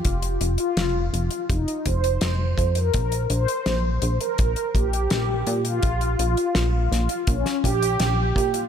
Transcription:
<<
  \new Staff \with { instrumentName = "Analog polysynth" } { \time 4/4 \key bes \dorian \tempo 4 = 83 f'8. f'4~ f'16 ees'8 c''4~ c''16 bes'16 | bes'8 c''4~ c''16 bes'16 bes'8 g'4~ g'16 f'16~ | f'4. f'8 des'8 g'4~ g'16 f'16 | }
  \new Staff \with { instrumentName = "Analog synth bass" } { \clef bass \time 4/4 \key bes \dorian f,,8 f,,8 f,,8 f,,8 f,,8 f,,8 f,,8 f,8 | bes,,8 bes,,8 bes,,8 bes,,8 bes,,8 bes,,8 bes,,8 bes,8 | bes,,8 bes,,8 bes,,8 bes,,8 bes,,8 bes,,8 bes,,8 bes,8 | }
  \new DrumStaff \with { instrumentName = "Drums" } \drummode { \time 4/4 <hh bd>16 hh16 hh16 hh16 <hh sn>8 hh16 hh16 <hh bd>16 hh16 <hh bd>16 hh16 <hh sn>8 <hh bd>16 hh16 | <hh bd>16 hh16 hh16 hh16 <hh sn>8 hh16 hh16 <hh bd>16 hh16 <hh bd>16 hh16 <hh sn>8 hh16 hh16 | <hh bd>16 hh16 hh16 hh16 <hh sn>8 <hh sn>16 hh16 <hh bd>16 <hh sn>16 <hh bd>16 hh16 <hh sn>8 <hh bd>16 hh16 | }
>>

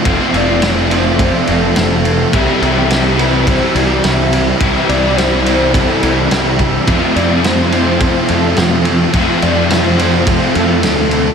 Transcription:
<<
  \new Staff \with { instrumentName = "Soft synth lead" } { \time 4/4 \key f \lydian \tempo 4 = 106 r8 d''8 c''8 c''8 c''8 a'8 a'8 a'8 | g'4. b'8 c''8 d''8 e''8. r16 | r8 d''8 c''8 c''8 a'4 g'8. r16 | r8 d''8 c''8 c''8 c''8 a'8 f'8. r16 |
r8 d''8 c''8 c''8 c''8 a'8 a'8 a'8 | }
  \new Staff \with { instrumentName = "Distorted electric guitar" } { \time 4/4 \key f \lydian <f a c' f'>8 <f a c' f'>8 <f a c' f'>8 <f a c' f'>8 <f a c' f'>8 <f a c' f'>8 <f a c' f'>8 <f a c' f'>8 | <c e g c' e'>8 <c e g c' e'>8 <c e g c' e'>8 <c e g c' e'>8 <c e g c' e'>8 <c e g c' e'>8 <c e g c' e'>8 <c e g c' e'>8 | <c e g c' e'>8 <c e g c' e'>8 <c e g c' e'>8 <c e g c' e'>8 <c e g c' e'>8 <c e g c' e'>8 <c e g c' e'>8 <c e g c' e'>8 | <f a c' f'>8 <f a c' f'>8 <f a c' f'>8 <f a c' f'>8 <f a c' f'>8 <f a c' f'>8 <f a c' f'>8 <f a c' f'>8 |
<f a c' f'>8 <f a c' f'>8 <f a c' f'>8 <f a c' f'>8 <f a c' f'>8 <f a c' f'>8 <f a c' f'>8 <f a c' f'>8 | }
  \new Staff \with { instrumentName = "Overdriven electric guitar" } { \clef bass \time 4/4 \key f \lydian <f, c f a c' f'>1 | <c e g c' e'>1 | <c e g c' e'>1 | <f, c f a c' f'>1 |
<f, c f a c' f'>1 | }
  \new Staff \with { instrumentName = "Overdriven electric guitar" } { \clef bass \time 4/4 \key f \lydian <f, c f a c' f'>4. <f, c f a c' f'>2~ <f, c f a c' f'>8 | <c e g c' e'>4. <c e g c' e'>2~ <c e g c' e'>8 | <c e g c' e'>4. <c e g c' e'>2~ <c e g c' e'>8 | <f, c f a c' f'>4. <f, c f a c' f'>2~ <f, c f a c' f'>8 |
<f, c f a c' f'>4. <f, c f a c' f'>2~ <f, c f a c' f'>8 | }
  \new Staff \with { instrumentName = "Picked electric bass" } { \clef bass \time 4/4 \key f \lydian f,,16 r16 f,,2 f,,8 f,,4 | c,16 r16 c,2 c,8 c,4 | c,16 r16 c,2 c,8 c,4 | f,16 r16 f,2 f,8 f,4 |
f,16 r16 f,2 f,8 d,4 | }
  \new DrumStaff \with { instrumentName = "Drums" } \drummode { \time 4/4 <bd cymr>8 cymr8 <cymr sn>8 cymr8 <bd cymr>8 cymr8 <cymr sn>8 cymr8 | <bd cymr>8 cymr8 <cymr sn>8 cymr8 <bd cymr>8 cymr8 <cymr sn>8 cymr8 | <bd cymr>8 cymr8 <cymr sn>8 cymr8 <bd cymr>8 cymr8 <cymr sn>8 <bd cymr>8 | <bd cymr>8 cymr8 <cymr sn>8 cymr8 <bd cymr>8 cymr8 <cymr sn>8 cymr8 |
<bd cymr>8 cymr8 <cymr sn>8 cymr8 <bd cymr>8 cymr8 <cymr sn>8 cymr8 | }
>>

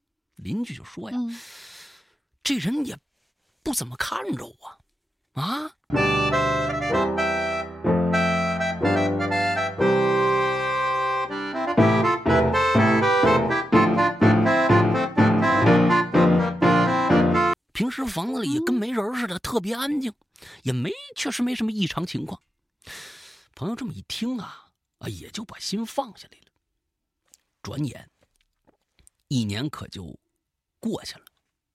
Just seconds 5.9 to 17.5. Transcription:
<<
  \new Staff \with { instrumentName = "Bandoneon" } { \time 4/4 \key c \major \tempo 4 = 124 << { a''8. e''8. f''32 e''32 f''16 e''8 g''4 r8 | r8 g''4 g''8 a''16 g''8 f''16 a''8 g''8 | c''2. d'8 e'16 f'16 | \key a \minor g'8 a'8 b'8 c''8 a'8 b'8 c''8 g'8 |
a'8 f'8 d'8 e'8 f'8 c'8 d'8 e'8 | d'8 f'8 c'8 bes8 f'8 e'8 d'8 a'8 | } \\ { d''8. c''8. d''16 d''16 c''8 e''4 r8 | r8 e''4 e''8 f''16 e''8 d''16 f''8 e''8 | g'2. g8 c'16 d'16 | e'8 f'8 e'8 a'8 e'8 g'8 a'8 e'8 |
f'8 d'8 a8 c'8 d'8 a8 a8 c'8 | bes8 d'8 f8 g8 d'8 c'8 bes8 f'8 | } >> }
  \new Staff \with { instrumentName = "Upright piano" } { \clef bass \time 4/4 \key c \major <d, b, d g g'>2 <e, e g c' g'>2 | <f, f a c' a'>2 <g,, g, f b d' g'>2 | <c, c e g c' g'>1 | \key a \minor <a,, a, c e a e'>8 r8 <e,, e, c e a e'>8 r8 <a,, a, c e a e'>8 r8 <e,, e, c e a e'>8 r8 |
<a,, a, d f a f'>8 r8 <a,, a, d f a f'>8 r8 <a,, a, d f a f'>8 r8 <a,, a, d f a f'>8 r32 g,,32 gis,,32 a,,32 | <bes,, bes, d f bes f'>8 r8 <f,, f, d f bes f'>8 r8 <bes,, bes, d f bes f'>8 r8 <f,, f, d f bes f'>8 r8 | }
>>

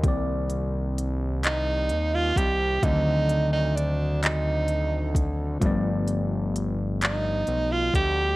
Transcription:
<<
  \new Staff \with { instrumentName = "Tenor saxophone" } { \time 6/8 \key c \dorian \tempo 4. = 43 r4. ees'8. f'16 g'8 | ees'8. ees'16 d'8 ees'4 r8 | r4. ees'8. f'16 g'8 | }
  \new Staff \with { instrumentName = "Tine electric piano" } { \time 6/8 \key c \dorian <ees g bes c' d''>2. | <d ees fis a c'>2. | <f g a b d''>2. | }
  \new Staff \with { instrumentName = "Analog synth bass" } { \clef bass \time 6/8 \key c \dorian c,2 ees,8 c,8 | d,2. | g,,2 b,,8 d,8 | }
  \new DrumStaff \with { instrumentName = "Drums" } \drummode { \time 6/8 <hh bd>8 hh8 hh8 <hc hh>8 hh8 <hh bd>8 | <hh bd>8 hh8 hh8 <hc hh>8 hh8 <hh bd>8 | <hh bd>8 hh8 hh8 <hc hh>8 hh8 <hh bd>8 | }
>>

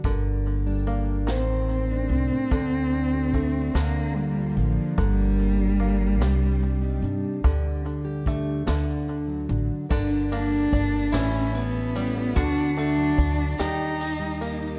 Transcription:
<<
  \new Staff \with { instrumentName = "Resonator guitar played with a steel bar" } { \time 6/8 \key g \minor \tempo 4. = 49 r2. | r2. | r2. | r2. |
d'4. e'4. | fis'4. g'4. | }
  \new Staff \with { instrumentName = "Steel-string acoustic guitar" } { \time 6/8 \key g \minor << { bes'8 bes16 d'16 bes8 c''8 c'16 d'16 c'8 | a'8 d'16 fis'16 d'8 bes'8 bes16 d'16 bes8 | bes'8 bes16 d'16 bes8 g'8 d'16 ees'16 d'8 | g'8 d'16 g'16 d'8 a'8 d'16 fis'16 d'8 |
bes'16 d'8. bes16 d'16 <a cis' e' g'>16 e'8. cis'16 e'16 | a'16 fis'8. d'16 fis'16 g'16 ees'8. bes16 ees'16 | } \\ { g,8. g8. a,8. a8. | d8. a8. d8. f8. | g,8. g8. c8. g8. | d8. g8. d8. fis8. |
g,8. g8. a,8. a8. | d8. fis8. ees8. g8. | } >> }
  \new Staff \with { instrumentName = "Cello" } { \time 6/8 \key g \minor r4. c'4.~ | c'4. bes8 g8 f8 | g2. | r2. |
r8 d'4 cis'8 b4 | d'8 d'4 ees'4 r8 | }
  \new Staff \with { instrumentName = "Five-string banjo" } { \clef bass \time 6/8 \key g \minor d4 bes8 ees4. | d4 a8 d4. | d4 bes8 g4. | d4 a8 d4. |
d8 bes8 d'8 e4 g8 | d8 a8 d'8 g4 bes8 | }
  \new Staff \with { instrumentName = "Upright bass" } { \clef bass \time 6/8 \key g \minor g,,4. a,,4 c,16 r16 | d,4. d,4 a,,16 r16 | g,,4. c,4 g,16 r16 | d,4. d,4 a,,16 r16 |
g,,4 g,,8 a,,4. | d,4 d,8 ees,4. | }
  \new DrumStaff \with { instrumentName = "Drums" } \drummode { \time 6/8 <hh bd>8 hh8 hh8 <hh sn>8 hh8 hh8 | <hh bd>8 hh8 <hh bd>8 <hh sn>8 hh8 hh8 | <hh bd>8 hh8 hh8 <hh sn>8 hh8 hh8 | <hh bd>8 hh8 <hh bd>8 <hh sn>8 hh8 hh8 |
<bd cymr>8 cymr8 <bd cymr>8 <cymr sn>8 cymr8 cymr8 | <bd cymr>8 cymr8 <bd cymr>8 <cymr sn>8 cymr8 cymr8 | }
>>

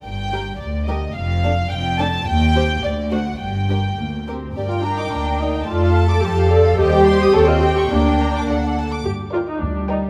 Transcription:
<<
  \new Staff \with { instrumentName = "Violin section" } { \time 2/4 \key g \minor \tempo 4 = 107 g''4 d''8 ees''8 | f''4 g''8 a''8 | g''4 d''8 fis''8 | g''4. r8 |
g''2 | a''2 | g''2~ | g''4 fis''8 r8 |
r8 g''8 r8 g''8 | }
  \new Staff \with { instrumentName = "Violin section" } { \time 2/4 \key g \minor << { r8 <g' bes'>8 r8 <g' bes'>8 | r8 <d' a'>8 r8 <d' a'>8 | r8 <g' c''>8 r8 <fis' c''>8 | r8 <g' bes'>8 r8 <g' bes'>8 |
d''16 g''16 bes''16 d'''16 bes''16 g''16 d''16 g''16 | d''16 f''16 a''16 d'''16 a''16 f''16 d''16 f''16 | ees''16 g''16 c'''16 ees'''16 des''16 ees''16 g''16 des'''16 | d''16 g''16 bes''16 d'''16 d''16 fis''16 a''16 d'''16 |
r8 d''8 r8 d''8 | } \\ { r2 | r2 | r2 | r2 |
bes'2 | a'2 | c''4 des''4 | bes'4 a'8 r8 |
r8 bes'8 r8 bes'8 | } >> }
  \new Staff \with { instrumentName = "Viola section" } { \time 2/4 \key g \minor r8 <g d'>8 r8 <g d'>8 | r8 <a d'>8 r8 <a d'>8 | r8 <g c'>8 r8 <a d'>8 | r8 <g d'>8 bes8 c'8 |
g'16 f'16 d'16 ees'16 d'8 ees'8 | f'8. a'16 g'8 a'8 | g'4 a'16 f'16 g'8 | d'4. r8 |
g'8 f'16 ees'16 d'8 ees'8 | }
  \new Staff \with { instrumentName = "Cello section" } { \clef bass \time 2/4 \key g \minor g,4 d,4 | f,4 f,4 | ees,4 d,4 | g,4 d,4 |
r4 bes4 | a4 f4 | g4 c'4 | bes4. r8 |
r4 g4 | }
  \new Staff \with { instrumentName = "Double bass section" } { \clef bass \time 2/4 \key g \minor g,,4 d,4 | f,,4 f,,4 | ees,4 d,4 | g,,4 d,4 |
g,4 d,4 | f,4 f,4 | ees,4 ees,4 | d,4 d,4 |
g,4 d,4 | }
>>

